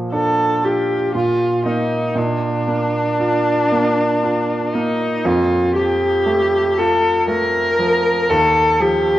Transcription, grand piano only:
Already playing: A#2 F3
0.12 D4
0.64 F4
1.15 A#2
1.65 A#3 D#4
2.15 A#2
2.68 A#3
3.20 F4
3.72 A#3
4.23 F4
4.75 A#3
5.25 F2
5.76 F3
6.26 A3
6.79 F4
7.28 A3
7.79 F3
8.30 D#2
8.80 F3

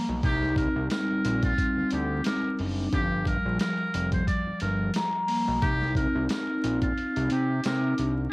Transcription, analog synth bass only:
0.09 B1
0.24 C2
0.76 C2
1.25 A#1
1.77 D2
1.92 D2
2.60 F#1
2.93 G1
3.46 A#1
3.95 F1
4.47 G1
4.62 G1
5.48 B1
5.63 C2
6.15 C2
6.64 A#1
7.16 C2
7.32 C3
7.65 C3
7.99 C2

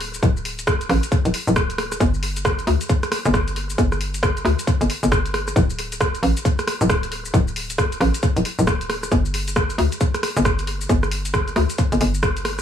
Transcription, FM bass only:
Already playing: D1
0.23 D1
0.89 A1
1.25 D1
1.47 D1
2.00 G1
2.67 D2
3.25 G1
3.78 G1
4.45 D2
4.81 G1
5.03 G1
5.56 D1
6.23 A1
6.81 D1
7.34 D1
8.01 A1
8.36 D1
8.59 D1
9.12 G1
9.78 D2
10.37 G1
10.89 G1
11.56 D2
11.92 G1
12.01 G1

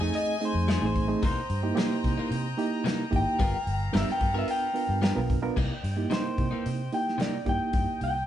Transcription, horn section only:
Already playing: A3 D#5 G#5
1.22 D#5 G5 A#5
3.40 B3 F5
5.56 D#5 G5

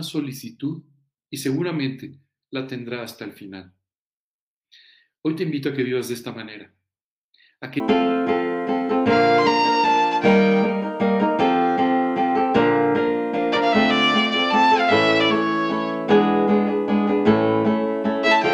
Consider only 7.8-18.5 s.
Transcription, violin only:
9.10 F5
9.38 C6
9.47 A#5
9.84 A5
10.12 A5
10.22 G5
13.52 D5
13.63 F5
13.73 E5
13.90 D5
14.31 D5
14.50 A5
14.79 F5
14.88 E5
15.20 D5
15.31 C#5
18.24 E5
18.32 A5
18.43 G5

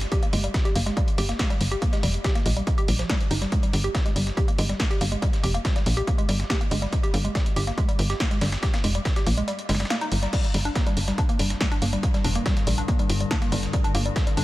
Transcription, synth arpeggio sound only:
0.12 G4
0.23 A#3
0.33 G#3
0.44 G3
0.65 G4
0.75 A#3
0.86 G#3
0.97 G3
1.18 G4
1.29 A#3
1.39 G#3
1.50 G3
1.71 G4
1.82 A#3
1.93 G#3
2.03 G3
2.24 G4
2.35 A#3
2.46 G#3
2.57 G3
2.78 G4
2.88 G3
2.99 F3
3.10 G3
3.31 D#4
3.42 G3
3.52 G#3
3.63 G3
3.84 G4
3.94 A#3
4.05 G#3
4.16 G3
4.37 G4
4.48 A#3
4.58 G#3
4.69 G3
4.91 G4
5.01 A#3
5.12 G#3
5.22 G3
5.43 G4
5.54 A#3
5.65 G#3
5.76 G3
5.97 G4
6.07 A#3
6.18 G#3
6.29 G3
6.50 G4
6.61 A#3
6.71 G#3
6.82 G3
7.03 G4
7.14 A#3
7.25 G#3
7.35 G3
7.56 G4
7.67 A#3
7.78 G#3
7.89 G3
8.10 G4
8.20 A#3
8.31 G#3
8.41 G3
8.63 G4
8.74 A#3
8.84 G#3
8.95 G3
9.16 G4
9.27 A#3
9.37 G#3
9.48 G3
9.69 G#3
9.80 G3
9.90 A#3
10.01 D#4
10.23 G3
10.33 G3
10.54 G3
10.65 D4
10.76 A#3
10.87 G3
11.08 G3
11.18 D4
11.29 A#3
11.39 G3
11.61 G3
11.72 D4
11.82 A#3
11.93 G3
12.14 G3
12.25 D4
12.35 A#3
12.46 G3
12.67 G3
12.78 D4
12.88 A#3
12.99 G3
13.21 G3
13.31 D4
13.42 A#3
13.52 G3
13.73 G3
13.84 D4
13.94 A#3
14.05 G3
14.27 G3
14.37 D4

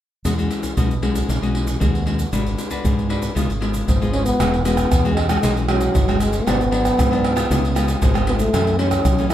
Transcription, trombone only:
4.12 C#4
4.25 B3
4.64 B3
5.15 G#3
5.41 G#3
5.67 F#3
6.19 G#3
6.45 B3
8.27 B3
8.39 A3
8.78 C#4
9.29 E4

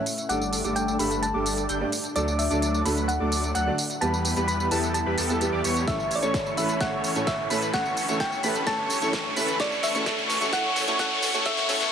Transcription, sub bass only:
0.29 G1
0.64 G1
0.99 G1
1.34 G1
1.69 G1
2.16 D2
2.50 D2
2.85 D2
3.20 D2
3.55 D2
4.02 E2
4.36 E2
4.71 E2
5.06 E2
5.18 E2
5.53 E2
5.64 E2
5.88 A1
6.22 A1
6.57 A1
6.81 A1
7.15 A2
7.50 A2
7.74 G1
8.09 G1
8.43 G1
8.67 G1
9.02 G2
9.36 G1
9.60 D2
9.95 D2
10.06 D2
10.41 D2
10.53 D2
10.88 D2
10.99 D2
11.34 D2
11.46 E2
11.69 E2

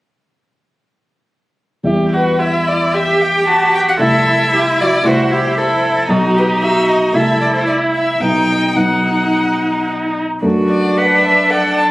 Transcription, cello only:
2.94 G4
4.01 A4
4.54 G4
4.81 F#4
5.07 E4
5.33 G4
5.58 A4
6.11 F#4
6.36 G4
6.63 F#4
7.16 A4
7.68 E4
8.22 D#4
10.44 F#4
10.97 B4
11.50 A4

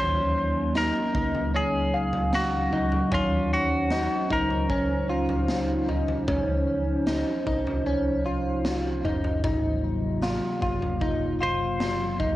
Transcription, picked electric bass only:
Already playing: D#2
1.15 C#2
2.72 C#2
3.12 D#2
4.31 C#2
6.28 C#2
7.47 C2
9.04 F#1
9.44 G#1
10.62 F#1

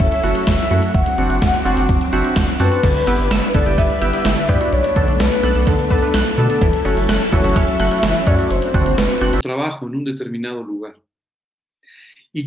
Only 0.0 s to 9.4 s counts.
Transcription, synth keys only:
0.24 A3 E4 F#4
0.71 A3 E4 F#4
1.18 C4 D4 F#4
1.65 C4 D4 F#4
2.13 C4 D4 F#4 E5
2.36 F#5
2.60 C4 D4 F#4 A5
3.07 B3 E4 G4
3.55 B3 E4 A4
3.66 B3 E4 G4
4.02 B3 E4 G4
4.14 B3 E4 G4
4.49 B3 E4 G4
4.61 B3 E4 F#4
4.96 B3 D4 A4
5.43 B3 D4 A4
5.55 B3 D4 A4
5.91 B3 D4 A4
6.02 B3 D4 B4
6.38 B3 D4 A4
6.50 B3 D4 A4
6.85 A3 E4 F#4
7.32 A3 E4 F#4
7.44 A3 E4 F#4
7.80 A3 E4 F#4
7.92 A3 E4 F#4
8.27 A3 E4 F#4
8.39 A3 E4 F#4
8.74 C4 D4 F#4
9.22 C4 D4 F#4
9.33 C4 D4 E4

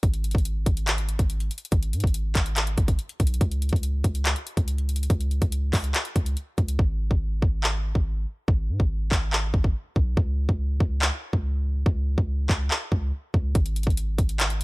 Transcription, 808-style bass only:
0.03 G#1
0.35 G#1
0.66 G#1
1.19 G#1
1.72 G#1
1.93 G#2
2.04 G#1
2.35 G#1
2.78 G#1
3.20 B1
3.41 C#2
3.73 C#2
4.04 C#2
4.57 C#2
5.10 C#2
5.42 C#2
5.73 C#2
6.16 C#2
6.58 C#2
6.79 G#1
7.11 G#1
7.42 G#1
7.95 G#1
8.48 G#1
8.69 G#2
8.80 G#1
9.11 G#1
9.54 G#1
9.96 B1
10.17 C#2
10.49 C#2
10.80 C#2
11.33 C#2
11.86 C#2
12.18 C#2
12.49 C#2
12.92 C#2
13.34 C#2
13.55 G#1
13.87 G#1
14.18 G#1

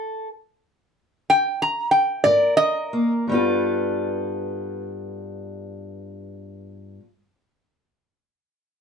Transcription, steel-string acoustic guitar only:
Already playing: G2 A4
2.25 G#2 A#4
2.93 A#3
3.27 G2 G3
3.32 B3 F4 A4

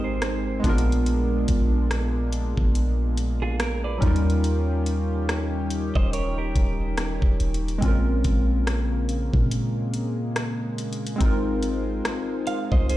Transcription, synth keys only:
Already playing: G#3 C4 D#4 G4 A#4
0.60 G#3 B3
0.65 D4 F4
0.69 A#4
3.98 F#3 C#4
4.03 G3 D#4 F4
4.07 A#4
7.78 G#3 C4
7.83 C#4 F4
7.88 A#4
11.16 G#3 C4
11.21 D#4 F4
11.25 A#4

